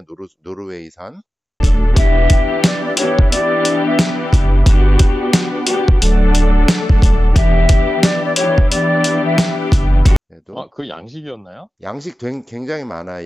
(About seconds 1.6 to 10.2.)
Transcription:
Already playing: F#3 A3 D4 A4
1.63 D#1, kick, closed hi-hat
1.94 E1 E3 B3 D4 G4 E5, kick, closed hi-hat
1.99 B4 E5
2.30 kick, closed hi-hat
2.64 D5, snare, closed hi-hat
2.85 D5
2.97 E3 B3 D4 G4 C#5, closed hi-hat
3.19 kick
3.31 E3 B3 D4 G4 D5, closed hi-hat
3.65 closed hi-hat
3.87 E5
3.99 snare, closed hi-hat
4.33 F#1, kick, closed hi-hat
4.66 G1 B3 D4 F#4 G4 F#5, kick, closed hi-hat
4.99 kick, closed hi-hat
5.33 snare, closed hi-hat
5.67 B3 D4 F#4 G4, closed hi-hat
5.88 kick
6.00 D1 F#3 A3 D4 A4 D5, closed hi-hat
6.35 closed hi-hat
6.68 snare, closed hi-hat
6.89 kick
7.02 D#1, kick, closed hi-hat
7.33 E1 E3 B3 D4 G4 E5, kick, closed hi-hat
7.38 B4 E5
7.69 kick, closed hi-hat
8.03 D5, snare, closed hi-hat
8.25 D5
8.36 E3 B3 D4 G4 C#5, closed hi-hat
8.58 kick
8.70 E3 B3 D4 G4 D5, closed hi-hat
9.04 closed hi-hat
9.26 E5
9.38 snare, closed hi-hat
9.72 F#1, kick, closed hi-hat
10.05 G1 B3 D4 F#4 G4 F#5, kick, closed hi-hat

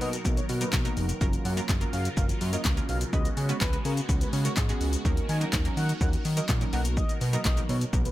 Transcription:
Already playing: B2 D#3 F#3 A#3 B3 D#4 F#4 A#4
0.01 B2 D#5, open hi-hat, shaker
0.13 closed hi-hat, shaker
0.25 B1 F#3 A#3 B3 D#4 A#4, kick, shaker
0.37 C#5, closed hi-hat, shaker
0.49 B2, open hi-hat, shaker
0.61 F#3 A#3 B3 D#4 A#4 B4, closed hi-hat, shaker
0.73 B1, kick, snare, clap, shaker
0.85 F#3 A#3 B3 D#4 A#4, closed hi-hat, shaker
0.97 F1, open hi-hat, shaker
1.09 closed hi-hat, shaker
1.21 F#1 C#3 F#3 A#3 C#4 F4 A#4, kick, shaker
1.33 closed hi-hat, shaker
1.45 F#2 F#5, open hi-hat, shaker
1.57 F#3 A#3 C#4 F4 A#4, closed hi-hat, shaker
1.69 F#1, kick, snare, clap, shaker
1.81 F#3 A#3 C#4 F4 A#4, closed hi-hat, shaker
1.93 F#2 F5, open hi-hat, shaker
2.05 closed hi-hat, shaker
2.17 F#1 F#3 A#3 C#4 F4 A#4 F5, kick, shaker
2.29 closed hi-hat, shaker
2.41 F#2, open hi-hat, shaker
2.53 F#3 A#3 C#4 F4 A#4 D#5, closed hi-hat, shaker
2.65 C#2, kick, snare, clap, shaker
2.77 F#3 A#3 C#4 F4 A#4, closed hi-hat, shaker
2.89 B1 F5, open hi-hat, shaker
3.01 closed hi-hat, shaker
3.13 C#2 G#3 B3 C#4 F#4 B4 D#5, kick, shaker
3.25 closed hi-hat, shaker
3.37 C#3, open hi-hat, shaker
3.49 G#3 B3 C#4 F#4 B4 C#5, closed hi-hat, shaker
3.61 C#2 B4, kick, snare, clap, shaker
3.73 G#3 B3 C#4 F#4 B4, closed hi-hat, shaker
3.85 C#3 A#4, open hi-hat, shaker
3.97 closed hi-hat, shaker
4.09 C#2 G#3 B3 C#4 F#4 B4, kick, shaker
4.21 B4, closed hi-hat, shaker
4.33 C#3, open hi-hat, shaker
4.45 G#3 B3 C#4 F#4 A#4 C#5, closed hi-hat, shaker
4.57 G#2, kick, snare, clap, shaker
4.69 G#3 B3 C#4 F#4 G#4, closed hi-hat, shaker
4.81 C#2, open hi-hat, shaker
4.93 closed hi-hat, shaker
5.05 D#2 F#3 A#3 C#4 D#4 A#4, kick, shaker
5.17 closed hi-hat, shaker
5.29 D#3 G#5, open hi-hat, shaker
5.41 F#3 A#3 C#4 D#4 A#4, closed hi-hat, shaker
5.53 D#2, kick, snare, clap, shaker
5.65 F#3 A#3 C#4 D#4 A#4, closed hi-hat, shaker
5.77 D#3 F#5, open hi-hat, shaker
5.89 closed hi-hat, shaker
6.01 D#2 F#3 A#3 C#4 D#4 A#4 F#5, kick, shaker
6.13 closed hi-hat, shaker
6.25 D#3, open hi-hat, shaker
6.37 F#3 A#3 C#4 D#4 A#4 D#5, closed hi-hat, shaker
6.49 A#2, kick, snare, clap, shaker
6.61 F#3 A#3 C#4 D#4 A#4, closed hi-hat, shaker
6.73 B1 B2 F#3 A#3 B3 D#4 A#4 F#5, open hi-hat, shaker
6.85 closed hi-hat, shaker
6.97 D#5, kick, shaker
7.09 closed hi-hat, shaker
7.21 B2, open hi-hat, shaker
7.33 F#3 A#3 B3 D#4 A#4 D#5, closed hi-hat, shaker
7.45 B1 D#5, kick, snare, clap, shaker
7.57 F#3 A#3 B3 D#4 A#4, closed hi-hat, shaker
7.69 B2 C#5, open hi-hat, shaker
7.81 closed hi-hat, shaker
7.93 B1 F#3 A#3 B3 D#4 A#4, kick, shaker
8.05 B4, closed hi-hat, shaker

